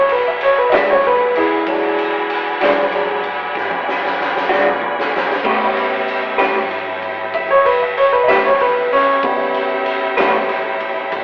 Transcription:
0.00 0.70 B1 medium
0.00 1.63 D4 medium
0.00 1.63 F#4 medium
0.00 1.63 G#4 medium
0.00 1.63 B4 medium
0.09 0.25 B4 medium
0.09 ride medium
0.28 0.41 E5 medium
0.41 0.57 C#5 medium
0.41 ride medium
0.58 0.72 B4 medium
0.70 1.64 D2 medium
0.70 0.92 G#3 medium
0.70 0.91 D4 medium
0.70 0.91 F#4 medium
0.70 0.73 D#5 medium
0.70 ride medium
0.74 0.92 E3 medium
0.74 0.88 E5 medium
0.74 snare loud
0.90 1.04 C#5 medium
1.04 1.36 B4 medium
1.04 ride medium
1.35 3.21 E4 medium
1.35 3.21 G#4 medium
1.35 ride medium
1.66 2.58 E2 medium
1.66 2.58 F#3 soft
1.66 2.58 G#3 soft
1.66 5.41 D4 medium
1.66 2.58 D4 medium
1.66 5.41 F#4 medium
1.66 5.41 G#4 medium
1.66 5.41 B4 medium
1.66 kick loud
1.66 ride medium
1.98 ride medium
2.30 ride medium
2.61 3.53 F#2 medium
2.61 2.81 E3 medium
2.61 2.80 G#3 medium
2.61 2.80 D4 medium
2.61 2.80 F#4 medium
2.61 snare loud
2.61 ride medium
2.92 3.22 F#3 soft
2.92 3.22 G#3 soft
2.92 3.22 D4 soft
2.92 ride medium
3.23 kick medium
3.23 ride medium
3.55 4.47 G#2 medium
3.55 kick loud
3.55 snare medium
3.71 high tom medium
3.89 snare medium
4.05 snare medium
4.20 snare medium
4.36 snare medium
4.49 5.41 B2 medium
4.49 4.70 E3 medium
4.49 4.69 G#3 medium
4.49 4.69 D4 medium
4.49 4.69 F#4 medium
4.49 snare medium
4.66 mid tom medium
4.81 mid tom medium
5.00 snare medium
5.16 snare loud
5.32 snare medium
5.44 6.36 A2 medium
5.44 5.63 A3 medium
5.44 9.19 B3 soft
5.44 5.63 C#4 medium
5.44 9.19 C#4 medium
5.44 8.91 C#4 medium
5.44 9.19 E4 medium
5.44 9.19 G4 medium
5.44 9.19 G4 soft
5.44 5.64 G4 medium
5.44 9.19 B4 medium
5.44 5.64 B4 medium
5.44 kick loud
5.44 crash medium
5.44 ride loud
5.77 ride medium
6.08 ride medium
6.38 7.31 G2 medium
6.38 6.59 A3 medium
6.38 6.59 C#4 medium
6.38 6.58 G4 medium
6.38 6.58 B4 medium
6.38 snare loud
6.38 ride medium
6.71 ride medium
7.02 kick medium
7.02 ride medium
7.34 8.26 F#2 medium
7.34 7.49 E5 medium
7.34 kick loud
7.34 ride medium
7.51 7.65 C#5 medium
7.66 7.80 B4 medium
7.66 ride medium
7.82 7.96 E5 medium
7.97 8.12 C#5 medium
7.97 ride medium
8.13 8.27 B4 medium
8.23 8.27 D#5 medium
8.28 9.20 E2 medium
8.28 8.48 A3 medium
8.28 8.48 C#4 medium
8.28 8.47 G4 medium
8.28 8.47 B4 medium
8.28 8.43 E5 medium
8.28 snare loud
8.28 ride medium
8.45 8.59 C#5 medium
8.60 8.91 B4 medium
8.60 ride medium
8.92 9.23 C#4 medium
8.92 snare soft
8.92 ride medium
9.23 10.15 C#2 medium
9.23 10.14 G3 soft
9.23 10.14 B3 soft
9.23 11.23 C#4 medium
9.23 10.14 C#4 soft
9.23 11.23 E4 medium
9.23 11.23 G4 medium
9.23 11.23 B4 medium
9.23 kick loud
9.23 ride medium
9.54 ride medium
9.86 ride medium
10.17 11.09 F#1 medium
10.17 10.46 G3 soft
10.17 10.37 A3 medium
10.17 10.46 B3 soft
10.17 10.46 C#4 soft
10.17 10.37 C#4 medium
10.17 10.37 G4 medium
10.17 10.36 B4 medium
10.17 snare loud
10.17 ride medium
10.49 ride medium
10.80 kick medium
10.80 ride medium
11.12 11.23 G1 medium
11.12 kick loud
11.12 ride medium

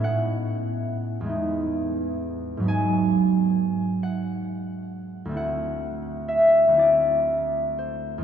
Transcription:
0.00 1.31 A2 medium
0.00 1.25 B3 soft
0.00 1.34 C#4 soft
0.00 2.72 E4 soft
0.00 1.35 F#4 soft
0.00 2.70 F#5 medium
1.21 2.67 E2 medium
1.21 5.14 G#3 soft
1.26 2.61 B3 soft
1.26 2.64 D#4 soft
2.57 5.36 G#2 medium
2.57 6.50 F#3 soft
2.62 5.38 B3 soft
2.62 5.40 D#4 soft
2.68 5.41 G#5 medium
4.03 5.35 F#5 medium
5.25 6.67 D2 medium
5.25 6.69 A3 soft
5.31 6.73 C4 soft
5.31 6.75 E4 soft
5.37 8.24 F#5 medium
6.28 8.24 E5 medium
6.68 8.24 D2 soft
6.68 8.24 A3 soft
6.74 8.24 C4 soft
6.74 8.24 E4 soft
6.79 8.24 D5 medium
7.78 8.24 C5 medium
8.18 8.24 E2 soft
8.18 8.24 G#3 soft

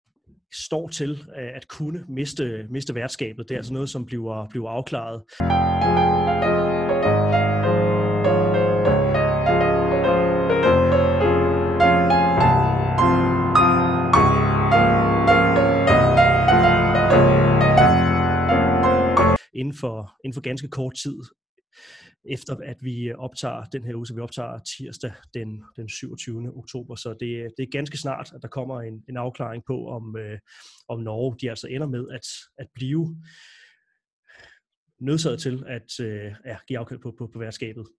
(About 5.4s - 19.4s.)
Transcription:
5.40 7.01 F1 soft
5.40 7.00 F2 soft
5.40 5.51 F5 medium
5.50 5.81 G5 medium
5.81 6.40 F3 soft
5.81 6.40 G#3 soft
5.81 6.40 F4 soft
5.81 5.97 G#5 medium
5.97 6.27 G5 medium
6.27 6.43 F5 medium
6.42 7.01 F3 soft
6.42 7.01 G#3 soft
6.42 7.01 F4 soft
6.42 6.89 D#5 medium
6.89 7.04 C#5 medium
7.03 8.83 G#1 soft
7.03 8.83 G#2 medium
7.03 7.34 D#5 medium
7.32 7.64 F5 medium
7.63 8.23 F3 soft
7.63 8.23 G#3 soft
7.63 8.23 F4 soft
7.63 8.25 C5 medium
8.24 8.83 F3 soft
8.24 8.83 G#3 soft
8.24 8.83 F4 soft
8.24 8.55 C#5 medium
8.54 8.85 C5 medium
8.85 10.62 C#1 soft
8.85 10.62 C#2 medium
8.85 9.16 C#5 medium
9.14 9.46 D#5 medium
9.46 10.03 F3 soft
9.46 10.03 G#3 soft
9.46 10.03 F4 soft
9.46 9.62 F5 medium
9.61 9.91 D#5 medium
9.91 10.06 C#5 medium
10.04 10.61 F3 soft
10.04 10.61 G#3 soft
10.04 10.62 F4 soft
10.04 10.49 C5 medium
10.50 10.65 A#4 medium
10.63 12.39 F1 medium
10.63 12.39 F2 medium
10.63 10.93 C5 medium
10.92 11.23 C#5 medium
11.20 11.79 F3 soft
11.20 11.79 C#4 soft
11.20 11.79 F4 soft
11.20 11.82 G#4 medium
11.80 12.39 F3 soft
11.80 12.39 C#4 soft
11.80 12.12 F5 medium
11.84 12.40 F4 medium
12.10 12.42 G#5 medium
12.37 14.09 C2 medium
12.37 13.00 A5 medium
12.43 14.12 C1 medium
12.98 13.54 F3 soft
12.98 13.54 C4 soft
12.98 13.54 F4 soft
12.98 13.57 C6 medium
13.55 14.12 F3 medium
13.55 14.13 C4 medium
13.55 14.13 F4 medium
13.55 14.15 D#6 loud
14.13 15.85 C#1 medium
14.13 15.85 C#2 medium
14.13 14.72 C#6 loud
14.71 15.25 F3 soft
14.71 15.26 A#3 soft
14.71 15.26 F4 soft
14.71 15.26 F5 medium
15.27 15.86 F3 medium
15.27 15.86 A#3 medium
15.27 15.86 F4 medium
15.27 15.58 F5 loud
15.56 15.88 C#5 medium
15.87 17.09 C1 medium
15.87 17.08 C2 medium
15.87 16.19 D#5 loud
16.17 16.49 F5 loud
16.48 17.08 F3 soft
16.48 17.09 A3 soft
16.48 17.09 F4 soft
16.48 16.64 F#5 medium
16.63 16.95 F5 medium
16.95 17.11 D#5 medium
17.10 17.78 C#1 medium
17.10 17.78 C#2 medium
17.10 17.75 F3 soft
17.10 17.76 A#3 soft
17.10 17.76 F4 soft
17.10 17.61 C#5 medium
17.61 17.79 D#5 medium
17.77 19.16 F1 medium
17.77 19.15 F2 medium
17.77 18.49 F#5 loud
18.49 19.16 F3 soft
18.49 19.16 A#3 soft
18.49 19.16 C#4 soft
18.49 19.36 F5 medium
18.83 19.16 C5 medium
18.83 19.18 C6 medium
19.17 19.36 F1 medium
19.17 19.36 F2 medium
19.17 19.36 F3 soft
19.17 19.36 A3 soft
19.17 19.36 C4 soft
19.17 19.36 C#5 medium
19.17 19.36 C#6 medium

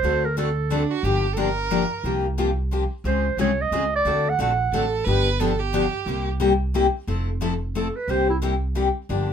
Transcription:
0.00 0.84 D2 medium
0.00 0.24 D3 medium
0.00 0.24 A3 medium
0.00 0.26 C5 loud
0.04 0.25 C4 medium
0.04 0.25 F#4 medium
0.04 0.25 A4 medium
0.25 0.37 A#4 medium
0.37 0.48 D3 medium
0.37 0.48 A3 medium
0.37 0.48 C4 medium
0.37 0.49 F#4 medium
0.37 0.87 A4 medium
0.37 0.49 A4 medium
0.70 0.81 D3 medium
0.70 0.82 A3 medium
0.70 0.82 C4 medium
0.70 0.92 D4 medium
0.70 0.82 F#4 medium
0.70 0.82 A4 medium
0.91 1.06 F#4 medium
1.03 1.84 G1 medium
1.03 1.25 D3 medium
1.03 1.25 F3 medium
1.03 1.25 A#3 medium
1.03 1.25 D4 medium
1.03 1.34 G4 medium
1.03 1.25 G4 medium
1.33 1.48 D3 medium
1.33 1.48 F3 medium
1.33 1.48 A#3 medium
1.33 1.39 A4 medium
1.37 1.48 D4 medium
1.37 1.49 G4 medium
1.37 2.04 A#4 medium
1.71 1.82 D3 medium
1.71 1.82 F3 medium
1.71 1.82 A#3 medium
1.71 1.82 D4 medium
1.71 1.82 G4 medium
2.04 2.84 C2 medium
2.04 2.25 C3 medium
2.04 2.25 F3 medium
2.04 2.26 A#3 medium
2.04 2.26 F4 medium
2.04 2.26 G4 medium
2.38 2.49 C3 medium
2.38 2.49 F3 medium
2.38 2.49 A#3 medium
2.38 2.49 F4 medium
2.38 2.50 G4 medium
2.71 2.82 C3 medium
2.71 2.83 F3 medium
2.71 2.83 A#3 medium
2.71 2.83 F4 medium
2.71 2.83 G4 medium
3.04 3.31 C#2 medium
3.04 3.26 C#3 medium
3.04 3.26 G#3 medium
3.04 3.26 C4 medium
3.04 3.26 F4 medium
3.04 3.26 G#4 medium
3.04 3.37 C5 medium
3.37 3.66 C2 medium
3.37 3.49 C#3 medium
3.37 3.50 G#3 medium
3.37 3.50 C4 medium
3.37 3.50 F4 medium
3.37 3.50 G#4 medium
3.37 3.63 C#5 medium
3.62 3.94 D#5 medium
3.71 4.00 C#2 medium
3.71 3.83 C#3 medium
3.71 3.83 G#3 medium
3.71 3.84 C4 medium
3.71 3.84 F4 medium
3.71 3.84 G#4 medium
3.96 4.31 D5 medium
4.05 4.32 D2 medium
4.05 4.26 D3 medium
4.05 4.26 A3 medium
4.05 4.27 C4 medium
4.05 4.27 F#4 medium
4.05 4.27 A4 medium
4.30 4.41 F#5 medium
4.39 4.67 A#1 medium
4.39 4.50 D3 medium
4.39 4.50 A3 medium
4.39 4.51 C4 medium
4.39 4.51 F#4 medium
4.39 4.51 A4 medium
4.39 4.91 F#5 medium
4.72 5.01 A1 medium
4.72 4.84 D3 medium
4.72 4.84 A3 medium
4.72 4.84 C4 medium
4.72 4.84 F#4 medium
4.72 5.06 A4 medium
4.72 4.85 A4 medium
5.04 5.87 G1 medium
5.04 5.27 D3 medium
5.04 5.27 F3 medium
5.04 5.28 B3 medium
5.04 5.28 D4 medium
5.04 5.28 G4 medium
5.04 5.41 B4 loud
5.40 5.51 D3 medium
5.40 5.51 F3 medium
5.40 5.51 B3 medium
5.40 5.52 D4 medium
5.40 5.52 G4 loud
5.40 5.60 A4 medium
5.59 6.27 G4 medium
5.73 5.84 D3 medium
5.73 5.85 F3 medium
5.73 5.85 B3 medium
5.73 5.85 D4 loud
5.73 5.85 G4 medium
6.06 6.87 C2 medium
6.06 6.28 C3 medium
6.06 6.28 G3 medium
6.06 6.28 A#3 medium
6.06 6.28 E4 medium
6.06 6.29 G4 medium
6.40 6.51 C3 medium
6.40 6.51 G3 medium
6.40 6.52 A#3 medium
6.40 6.52 E4 medium
6.40 6.52 G4 medium
6.74 6.85 C3 medium
6.74 6.85 G3 medium
6.74 6.86 A#3 medium
6.74 6.86 E4 medium
6.74 6.86 G4 medium
7.07 7.88 F1 medium
7.07 7.28 F3 medium
7.07 7.29 A3 medium
7.07 7.29 C4 medium
7.07 7.29 E4 medium
7.07 7.29 A4 medium
7.41 7.52 F3 medium
7.41 7.53 A3 medium
7.41 7.53 C4 medium
7.41 7.53 E4 medium
7.41 7.53 A4 medium
7.75 7.86 F3 medium
7.75 7.86 A3 medium
7.75 7.87 C4 medium
7.75 7.87 E4 medium
7.75 7.98 A4 medium
7.75 7.87 A4 medium
7.96 8.12 B4 medium
8.08 8.89 C2 medium
8.08 8.29 C3 medium
8.08 8.30 G3 medium
8.08 8.30 A#3 medium
8.08 8.30 E4 medium
8.08 8.30 G4 medium
8.08 8.29 C5 medium
8.30 8.38 E4 medium
8.42 8.53 C3 medium
8.42 8.53 G3 medium
8.42 8.54 A#3 medium
8.42 8.54 E4 medium
8.42 8.54 G4 medium
8.75 8.87 C3 medium
8.75 8.87 G3 medium
8.75 8.87 A#3 medium
8.75 8.87 E4 medium
8.75 8.87 G4 medium
9.09 9.32 G1 medium
9.09 9.30 D3 medium
9.09 9.30 F3 medium
9.09 9.31 A#3 medium
9.09 9.31 D4 medium
9.09 9.31 G4 medium

